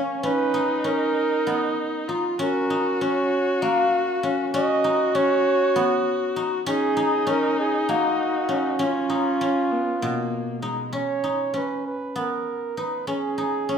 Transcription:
Already playing: guzheng A#3 C#4 D#4, viola C#4
0.23 guzheng C#4, viola D#4, flugelhorn B4
0.54 guzheng D#4
0.84 guzheng C#4, flugelhorn A#4
1.47 guzheng B3
2.08 guzheng D#4, viola F4
2.39 guzheng C#4, viola F#4, flugelhorn A#4
2.70 guzheng D#4
3.01 guzheng C#4, flugelhorn C#5
3.62 guzheng A#3, flugelhorn F5
4.23 guzheng C#4
4.53 guzheng C#4, viola F#4, flugelhorn D#5
4.84 guzheng D#4
5.15 guzheng C#4, flugelhorn C#5
5.76 guzheng B3
6.36 guzheng D#4
6.66 guzheng C#4, viola D#4, flugelhorn G#4
6.97 guzheng D#4
7.27 guzheng C#4, flugelhorn A#4
7.60 flugelhorn G#4
7.89 guzheng A#3, flugelhorn F#4
8.49 guzheng C#4
8.79 guzheng C#4, viola C#4
8.83 flugelhorn F4
9.10 guzheng D#4
9.41 guzheng C#4
9.71 viola B3
10.01 guzheng B2, viola A#3
10.62 viola G#3, guzheng D#4
10.93 guzheng C#4, flugelhorn C#5
11.24 guzheng D#4
11.54 guzheng C#4, flugelhorn B4
11.87 flugelhorn B4
12.16 guzheng B3, flugelhorn A#4
12.77 guzheng D#4, flugelhorn B4
13.07 guzheng C#4, flugelhorn G#4
13.38 guzheng D#4
13.69 guzheng C#4

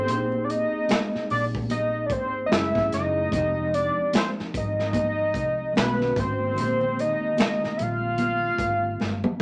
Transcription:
Already playing: tine electric piano B3 C#4, analog synth lead C5
0.03 tine electric piano A#3 G4
0.07 fingered electric bass A#1, tine electric piano C4 D4, closed hi-hat, muted conga
0.12 tine electric piano G#4
0.16 tine electric piano D#4
0.32 muted conga
0.44 analog synth lead D5
0.50 analog synth lead D#5, closed hi-hat
0.89 finger snap, snare, closed hi-hat, muted conga, high conga
1.13 muted fingered electric bass stroke, snare, muted conga
1.30 fingered electric bass A#1, analog synth lead D5, open hi-hat, low conga
1.55 kick
1.70 analog synth lead D#5, closed hi-hat, high conga, low conga
2.06 analog synth lead D5, kick
2.10 fingered electric bass G#1, analog synth lead C5, closed hi-hat
2.46 tine electric piano F#3 A3, analog synth lead D#5
2.51 fingered electric bass F#1, tine electric piano C#4 E4 G#4, analog synth lead E5, finger snap, snare, closed hi-hat
2.75 fingered electric bass G#1, kick, snare, high conga
2.92 fingered electric bass F#1, analog synth lead D#5, snare, closed hi-hat, low conga
3.28 tine electric piano F3 G#3, kick
3.33 fingered electric bass F1, tine electric piano C4 D#4, closed hi-hat, muted conga
3.38 tine electric piano G4
3.74 analog synth lead D5, closed hi-hat
4.13 analog synth lead C5, finger snap, snare, closed hi-hat, high conga
4.39 muted fingered electric bass stroke, snare
4.54 fingered electric bass G#1, analog synth lead D#5, kick, closed hi-hat, low conga
4.79 snare
4.93 kick, closed hi-hat, muted conga, high conga, low conga
5.34 fingered electric bass C2, kick, closed hi-hat
5.73 tine electric piano D#3 A3 B3 C#4, muted conga
5.77 fingered electric bass B1, tine electric piano F4, analog synth lead B4, finger snap, snare, closed hi-hat
5.84 tine electric piano F#4
5.99 snare, high conga
6.16 fingered electric bass G#1, analog synth lead C5, kick, closed hi-hat, low conga
6.53 tine electric piano D#3 G#3 A#3, muted conga
6.58 fingered electric bass A#1, tine electric piano C4 G4, closed hi-hat
6.81 muted conga
6.99 analog synth lead D#5, closed hi-hat
7.37 finger snap, snare, closed hi-hat, muted conga, high conga
7.42 analog synth lead D#5
7.64 muted fingered electric bass stroke, snare
7.77 fingered electric bass A#1, analog synth lead E5, closed hi-hat, low conga
7.82 analog synth lead F5
8.18 closed hi-hat, high conga, low conga
8.58 fingered electric bass G#1, kick, closed hi-hat
9.00 fingered electric bass G1, snare, muted conga
9.24 high tom, muted conga, high conga

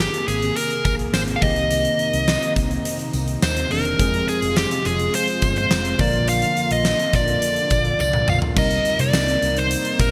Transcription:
Already playing: analog synth pad C3 A#3 G#4, tine electric piano D#3 A#3 C4 G#4
0.00 lead electric guitar G4
0.14 closed hi-hat
0.28 fingered electric bass G#1, lead electric guitar G#4, closed hi-hat, tambourine
0.42 closed hi-hat
0.56 lead electric guitar A#4, closed hi-hat, tambourine
0.70 closed hi-hat
0.85 fingered electric bass A#1, lead electric guitar A#4, kick, closed hi-hat, tambourine
0.99 closed hi-hat
1.14 fingered electric bass G#1, lead electric guitar C5, snare, tambourine
1.28 closed hi-hat
1.36 lead electric guitar F5
1.41 fingered electric bass C2, tine electric piano D#3 A#3 C4 G4, analog synth pad D#4, lead electric guitar D#5, kick, open hi-hat, tambourine
1.56 closed hi-hat
1.71 closed hi-hat, tambourine
1.85 closed hi-hat
1.99 closed hi-hat
2.13 fingered electric bass C2, closed hi-hat
2.28 snare, tambourine
2.43 closed hi-hat
2.56 fingered electric bass C2, kick, closed hi-hat, tambourine
2.71 closed hi-hat
2.85 closed hi-hat
2.99 closed hi-hat
3.13 fingered electric bass C2, closed hi-hat, tambourine
3.28 closed hi-hat
3.42 fingered electric bass D#2, lead electric guitar C5, snare, tambourine
3.57 closed hi-hat
3.70 fingered electric bass E1, tine electric piano D#3 A#3 C4 D4, lead electric guitar A#4, open hi-hat, tambourine
3.85 closed hi-hat
3.98 fingered electric bass F1, tine electric piano F3 G#3 C4 G#4, analog synth pad G#3 F4, kick, closed hi-hat, tambourine
4.14 closed hi-hat
4.28 lead electric guitar G#4, closed hi-hat, tambourine
4.42 fingered electric bass F1, closed hi-hat
4.56 lead electric guitar G4, snare, tambourine
4.71 closed hi-hat
4.85 fingered electric bass F1, lead electric guitar G#4, closed hi-hat, tambourine
5.00 closed hi-hat
5.14 lead electric guitar C5, closed hi-hat
5.28 closed hi-hat
5.42 fingered electric bass G1, kick, closed hi-hat, tambourine
5.56 lead electric guitar C5, closed hi-hat
5.71 fingered electric bass F1, snare, tambourine
5.85 closed hi-hat
5.98 fingered electric bass A#1, analog synth pad D3 A#3, tine electric piano D3 F3 A#3 A#4, lead electric guitar D5, kick, open hi-hat, tambourine
6.13 closed hi-hat
6.28 lead electric guitar F5, closed hi-hat, tambourine
6.42 closed hi-hat
6.57 closed hi-hat, tambourine
6.71 fingered electric bass A#1, lead electric guitar D#5, closed hi-hat
6.85 snare, tambourine
7.00 closed hi-hat
7.13 fingered electric bass A#1, lead electric guitar D5, kick, closed hi-hat, tambourine
7.28 closed hi-hat
7.42 closed hi-hat
7.56 closed hi-hat
7.70 fingered electric bass A#1, kick, closed hi-hat, tambourine
7.85 closed hi-hat
7.99 fingered electric bass C2, lead electric guitar D5, high tom, tambourine
8.13 mid tom
8.28 fingered electric bass B1, lead electric guitar F5, mid tom, tambourine
8.42 floor tom
8.56 fingered electric bass C2, analog synth pad C3 A#3 D#4, tine electric piano G3 C4 D#4 A#4, lead electric guitar D#5, kick, crash, tambourine
8.71 closed hi-hat
8.85 closed hi-hat, tambourine
8.99 fingered electric bass C3, lead electric guitar D5, closed hi-hat
9.14 fingered electric bass C2, snare, tambourine
9.28 closed hi-hat
9.42 fingered electric bass C2, closed hi-hat, tambourine
9.57 lead electric guitar C5, closed hi-hat
9.70 closed hi-hat, tambourine
9.85 closed hi-hat
9.99 fingered electric bass A#1, lead electric guitar A#4, kick, closed hi-hat, tambourine

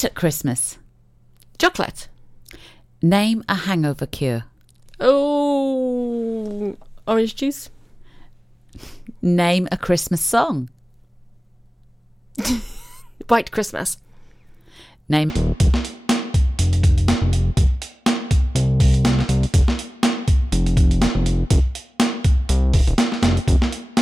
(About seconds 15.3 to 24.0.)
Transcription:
15.35 analog synth bass D#1, closed hi-hat
15.60 analog synth bass F1, kick, closed hi-hat
15.74 snare
15.85 closed hi-hat
16.09 snare, closed hi-hat
16.34 kick, closed hi-hat
16.59 analog synth bass F1, closed hi-hat
16.73 closed hi-hat
16.83 kick, closed hi-hat
16.98 closed hi-hat
17.08 snare, closed hi-hat
17.22 analog synth bass F1
17.33 closed hi-hat
17.57 analog synth bass F1, kick, closed hi-hat
17.82 closed hi-hat
18.06 snare, closed hi-hat
18.31 kick, closed hi-hat
18.55 analog synth bass C2, closed hi-hat
18.80 kick, open hi-hat
18.94 closed hi-hat
19.05 snare, closed hi-hat
19.19 snare
19.29 analog synth bass C2, closed hi-hat
19.43 closed hi-hat
19.54 analog synth bass F1, kick, closed hi-hat
19.68 snare
19.79 closed hi-hat
20.03 snare, closed hi-hat
20.28 kick, closed hi-hat
20.52 analog synth bass F1, closed hi-hat
20.66 closed hi-hat
20.77 kick, closed hi-hat
20.91 closed hi-hat
21.02 snare, closed hi-hat
21.15 analog synth bass F1
21.26 closed hi-hat
21.50 analog synth bass F1, kick, closed hi-hat
21.75 closed hi-hat
22.00 snare, closed hi-hat
22.24 kick, closed hi-hat
22.49 analog synth bass C2, closed hi-hat
22.73 analog synth bass D#1, kick, open hi-hat
22.87 analog synth bass D#1, closed hi-hat
22.98 snare, closed hi-hat
23.12 snare
23.22 analog synth bass F1, snare, closed hi-hat
23.37 closed hi-hat
23.48 analog synth bass F1, kick, closed hi-hat
23.62 snare
23.72 closed hi-hat
23.97 snare, closed hi-hat

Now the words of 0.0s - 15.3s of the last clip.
at Christmas. Chocolate. Name a hangover cure. Oh, orange juice. Name a Christmas song. White Christmas. Name